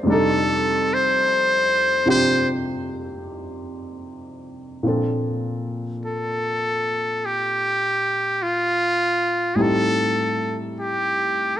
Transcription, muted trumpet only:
0.11 A4
0.94 C5
2.10 C5
6.06 A4
7.25 G4
8.43 F4
9.56 G#4
9.62 A4
10.79 G4

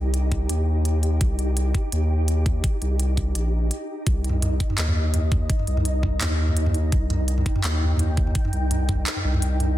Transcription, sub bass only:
Already playing: C2
0.49 D#2
1.21 C2
1.92 D#2
2.82 C2
3.35 A#1
4.07 C2
4.78 D#2
5.67 C2
6.21 D#2
6.92 C2
7.64 D#2
8.53 C2
9.24 C2

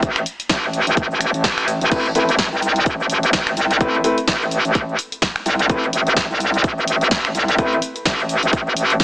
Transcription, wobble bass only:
0.03 A1
0.50 A1
0.87 A1
1.34 A1
1.81 A1
1.92 A1
2.15 A1
2.52 C2
2.86 A1
3.33 A1
3.57 C2
3.81 A1
4.28 A1
4.65 A1
5.46 C2
5.70 A1
5.93 A1
6.30 C2
6.64 A1
7.11 A1
7.35 C2
7.58 A1
8.06 A1
8.43 A1
8.53 A1
8.77 A1

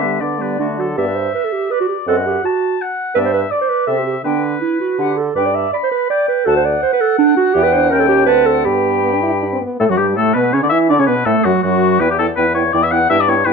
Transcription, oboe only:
0.01 B4
0.21 D5
0.41 B4
0.60 F#4
0.80 A4
0.98 E5
1.72 D5
2.08 F#5
2.45 A5
2.82 F#5
3.15 E5
3.51 D5
3.87 E5
4.24 B4
5.35 D5
5.74 B5
6.10 G5
6.47 F#5
7.92 G5
8.28 A5
8.65 B5
9.80 A4
9.91 F#4
9.97 G4
10.17 A4
10.34 B4
10.53 C#5
10.63 D5
10.69 E5
10.89 D5
10.99 C#5
11.07 B4
11.26 A4
11.44 F#4
11.63 F#4
12.00 B4
12.10 G4
12.19 A4
12.36 B4
12.55 C#5
12.73 D5
12.83 E5
12.91 F#5
13.10 E5
13.20 D5
13.28 C#5
13.45 B4

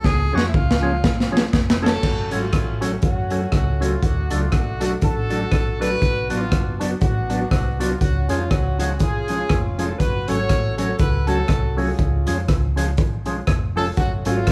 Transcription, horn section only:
1.83 C#4 F#4 A4
2.32 A3 C#4 F4
3.04 A3 C#4 F#4
3.53 F#4
3.82 F4
4.03 A3 D4 F#4
4.32 F4
4.53 F#4
4.82 F#4
5.03 D4 F#4 A4
5.82 D4 F#4 B4
6.31 B3 D4 F4
7.02 B3 D4 F#4
7.50 F#4
7.79 F4
8.01 C#4 F#4
8.29 F4
8.50 F#4
8.79 F#4
9.00 C#4 F4 G#4
9.78 A4
9.99 F#4 B4
10.28 F#4 A4 C#5
10.77 C#5
10.99 F#4 B4
11.28 C#4 F#4 A4
11.78 C#4 F4 G#4
13.77 A4
13.98 A3 C#4 F#4
14.26 A3 C#4 F4

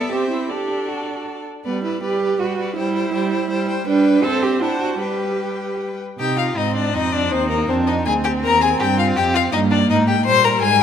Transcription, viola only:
Already playing: B3
0.13 C4
0.50 D4
1.65 G3
2.03 G3
2.40 G3
2.77 G3
3.13 G3
3.50 G3
3.87 G3
4.24 C4
4.62 D4
5.01 G3
6.19 D#4
6.58 C4
6.94 C4
7.32 D#4
7.69 D4
8.06 C4
9.53 A#3
10.27 G3

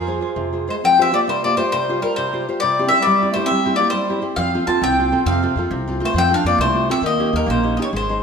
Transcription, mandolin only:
Already playing: G#4
0.70 C5
0.85 G5
1.02 E5
1.14 D5
1.29 C5
1.44 D5
1.57 C5
1.72 C5
2.02 A#4
2.16 C5
2.60 D5
2.89 E5
3.02 D5
3.34 C5
3.46 E5
3.76 D5
3.90 C5
4.36 F5
4.67 A5
4.84 G5
5.26 F5
6.05 C5
6.18 G5
6.34 F5
6.46 D5
6.61 C5
6.91 E5
7.06 D#5
7.36 A#4
7.50 C5
7.77 D#5
7.82 C#5
7.96 C5

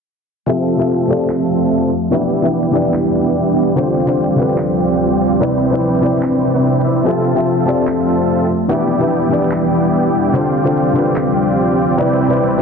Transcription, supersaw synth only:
0.47 C4 F4 A4 E5 A5
1.09 C4 F4 A4 E5 A5
2.12 B3 E4 G4 D5 G5
2.73 B3 E4 G4 D5 G5
3.76 C4 F4 G4 D5 G5
4.38 C4 F4 G4 D5 G5
5.40 C4 E4 B4 D5 G5
6.02 C4 E4 B4 D5 G5
6.54 C4 E4 B4 D5 G5
6.84 C4 E4 B4 D5 E5
7.05 C4 F4 A4 E5 A5
7.66 C4 F4 A4 E5 A5
8.69 B3 E4 G4 D5 G5
9.31 B3 E4 G4 D5 G5
10.33 C4 F4 G4 D5 G5
10.95 C4 F4 G4 D5 G5
11.98 C4 E4 B4 D5 G5

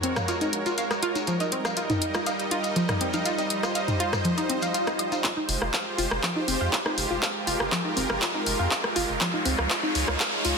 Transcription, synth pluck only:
0.03 C4
0.16 F5
0.28 F4
0.41 D#4
0.66 F4
0.78 F5
1.03 F4
1.27 F3
1.40 D#4
1.52 C4
1.65 F5
1.77 F4
1.90 D#4
2.15 F4
2.27 F5
2.51 F4
2.76 F3
2.89 D#4
3.01 C4
3.14 F5
3.26 F4
3.39 D#4
3.63 F4
3.75 F5
4.00 F4
4.25 F3
4.38 D#4
4.50 C4
4.62 F5
4.74 F4
4.87 D#4
5.12 F4
5.24 F4
5.37 D#4
5.62 F4
5.74 F5
5.98 F4
6.23 F3
6.36 D#4
6.48 C4
6.61 F5
6.73 F4
6.86 D#4
7.11 F4
7.22 F5
7.47 F4
7.72 F3
7.85 D#4
7.97 C4
8.10 F5
8.22 F4
8.35 D#4
8.59 F4
8.71 F5
8.96 F4
9.21 F3
9.34 D#4
9.46 C4
9.59 F5
9.70 F4
9.83 D#4
10.08 F4
10.20 F5
10.45 F4

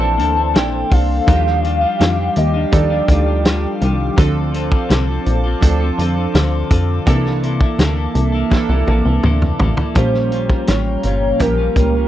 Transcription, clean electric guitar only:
0.00 D4 E4 A4
0.18 A#3 D4 E4 A4
0.36 D4 E4 A4
0.54 A#3 D4 E4 A4
0.90 A#3 D4 A4
1.27 D#3 G3 D4 F4
1.62 D#3 G3 D4 F4
1.81 D4 F4
1.85 G3
1.99 D#3 G3 D4 F4
2.17 D4 F4
2.21 G3
2.54 G3 D4 F4
2.90 G3 D4 F4
3.08 D#3 G3 D4 F4
3.26 G3 D4 F4
3.45 G3 D4 F4
3.81 D#3 G3 D4 F4
4.17 D3 C4 F4 A4
4.53 D3 C4 F4 A4
4.71 C4 F4 A4
4.89 D3 C4 F4 A4
5.08 F4 A4
5.12 C4
5.44 C4 F4 A4
5.80 F4 A4
5.84 C4
5.98 D3 C4 F4 A4
6.16 F4 A4
6.20 C4
6.34 D3 C4 F4 A4
6.70 D3 C4 F4 A4
7.06 C3 A#3 E4 A4
7.42 C3 A#3 E4
7.47 A4
7.61 A#3 E4 A4
7.78 C3 A#3 E4 A4
7.97 A#3 E4 A4
8.32 E4 A4
8.36 A#3
8.69 A#3 E4 A4
8.87 C3 A#3 E4 A4
9.05 A#3 E4 A4
9.23 C3 A#3 E4 A4
9.59 C3 A#3 E4
9.63 A4
9.77 E4 A4
9.81 A#3
9.95 A#2 G3 C#4 F4
10.31 A#2 G3 C#4 F4
10.49 C#4 F4
10.53 G3
10.68 G3 C#4 F4
11.03 A#2 G3 C#4
11.07 F4
11.58 G3 C#4 F4
11.76 A#2 G3 C#4
11.80 F4
11.94 C#4 F4
11.99 G3

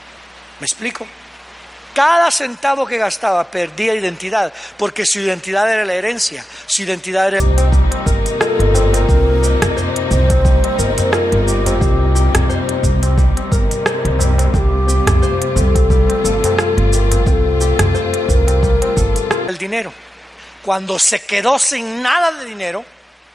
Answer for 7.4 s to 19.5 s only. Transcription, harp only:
Already playing: G3 C4 F4 G4 C5
7.72 G3
8.06 A#4
8.40 F4
8.74 G4
9.09 C4
9.43 G4
9.76 C5
10.11 G4
10.45 G3
10.78 A#4
11.13 F4
11.47 G4
11.81 C4
12.15 G4
12.49 C5
12.84 G4
13.18 G3
13.52 A#4
13.86 C5
14.20 G3
14.54 C4
14.88 G4
15.22 C5
15.56 G4
15.90 G3
16.24 A4
16.58 F4
16.93 G4
17.26 C4
17.61 G4
17.95 C5
18.28 G4
18.62 G3
18.97 A4
19.31 F4

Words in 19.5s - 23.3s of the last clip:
el dinero. Cuando se quedó sin nada de dinero,